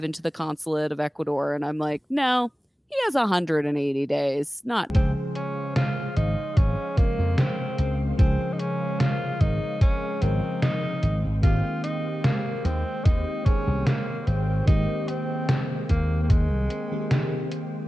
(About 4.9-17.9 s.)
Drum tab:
HH |xxxxxxxx|xxxxxxxx|xxxxxxxx|xxxxxxxx|
SD |--o---o-|--o---o-|--o---o-|--o---o-|
BD |o---oo--|o--oo---|o---oo--|o--oo---|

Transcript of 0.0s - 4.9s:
into the consulate of Ecuador, and I'm like, no, he has hundred and eighty days, not